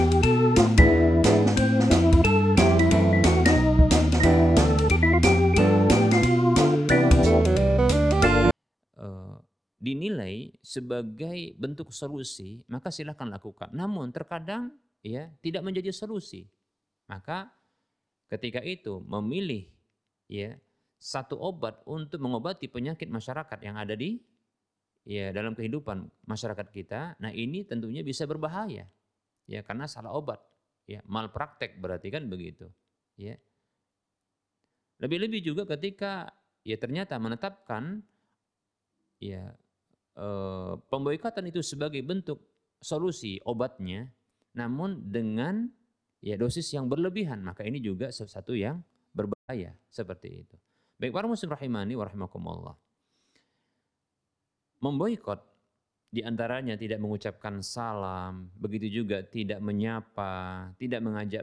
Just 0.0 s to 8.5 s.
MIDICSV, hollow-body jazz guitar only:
0, 0, Header, 1, 2, 480
1, 0, Start_track
1, 0, Key_signature, 0, "major"
1, 0, Tempo, 332779
1, 346, Time_signature, 4, 2, 24, 8
1, 12272, End_track
2, 0, Start_track
2, 0, Title_t, "Hollow-body jazz guitar"
2, 0, Program_c, 0, 26
2, 1126, Note_on_c, 0, 52, 55
2, 1139, Note_on_c, 0, 62, 59
2, 1140, Note_on_c, 0, 59, 55
2, 1144, Note_on_c, 0, 68, 60
2, 1748, Note_off_c, 0, 52, 0
2, 1755, Note_off_c, 0, 59, 0
2, 1755, Note_off_c, 0, 62, 0
2, 1758, Note_off_c, 0, 68, 0
2, 1785, Note_on_c, 0, 52, 45
2, 1792, Note_on_c, 0, 59, 51
2, 1804, Note_on_c, 0, 62, 54
2, 1805, Note_on_c, 0, 68, 54
2, 2067, Note_off_c, 0, 52, 0
2, 2070, Note_off_c, 0, 59, 0
2, 2077, Note_off_c, 0, 62, 0
2, 2077, Note_off_c, 0, 68, 0
2, 3725, Note_on_c, 0, 55, 61
2, 3732, Note_on_c, 0, 60, 61
2, 3735, Note_on_c, 0, 64, 63
2, 4198, Note_off_c, 0, 60, 0
2, 4199, Note_off_c, 0, 55, 0
2, 4204, Note_off_c, 0, 64, 0
2, 4204, Note_on_c, 0, 57, 58
2, 4206, Note_on_c, 0, 52, 62
2, 4220, Note_on_c, 0, 60, 62
2, 4927, Note_off_c, 0, 57, 0
2, 4928, Note_off_c, 0, 52, 0
2, 4935, Note_off_c, 0, 60, 0
2, 6121, Note_on_c, 0, 52, 62
2, 6126, Note_on_c, 0, 59, 60
2, 6135, Note_on_c, 0, 67, 66
2, 6137, Note_on_c, 0, 62, 70
2, 6846, Note_off_c, 0, 52, 0
2, 6848, Note_off_c, 0, 59, 0
2, 6852, Note_off_c, 0, 67, 0
2, 6854, Note_off_c, 0, 62, 0
2, 8046, Note_on_c, 0, 53, 61
2, 8055, Note_on_c, 0, 59, 61
2, 8065, Note_on_c, 0, 62, 68
2, 8767, Note_off_c, 0, 53, 0
2, 8772, Note_off_c, 0, 59, 0
2, 8777, Note_off_c, 0, 62, 0
2, 9958, Note_on_c, 0, 52, 53
2, 9973, Note_on_c, 0, 59, 58
2, 9977, Note_on_c, 0, 62, 58
2, 11292, Note_off_c, 0, 52, 0
2, 11299, Note_off_c, 0, 59, 0
2, 11301, Note_off_c, 0, 62, 0
2, 12173, Note_on_c, 0, 53, 59
2, 12178, Note_on_c, 0, 58, 67
2, 12183, Note_on_c, 0, 62, 62
2, 12272, Note_off_c, 0, 53, 0
2, 12272, Note_off_c, 0, 58, 0
2, 12272, Note_off_c, 0, 62, 0
2, 12272, End_track
0, 0, End_of_file